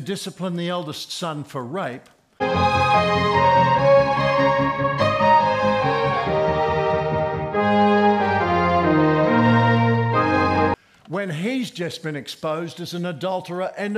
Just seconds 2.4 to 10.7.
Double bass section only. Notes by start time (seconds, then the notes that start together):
2.55 F1
2.74 F1
2.94 F1
3.15 F1
3.36 F1
3.56 F1
3.76 C#2
3.98 C#2
4.17 C#2
4.37 C#2
4.58 C#2
4.79 C#2
4.99 G#1
5.20 G#1
5.41 G#1
5.62 G#1
5.83 C#2
6.04 C#2
6.25 D#2
6.47 D#2
6.68 D#2
6.90 D#2
7.12 D#2
7.33 D#2
7.54 G#2
8.19 G2
8.41 F2
8.84 D#2
9.28 A#2
10.13 F#1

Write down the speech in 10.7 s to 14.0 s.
when he's just been exposed as an adulterer and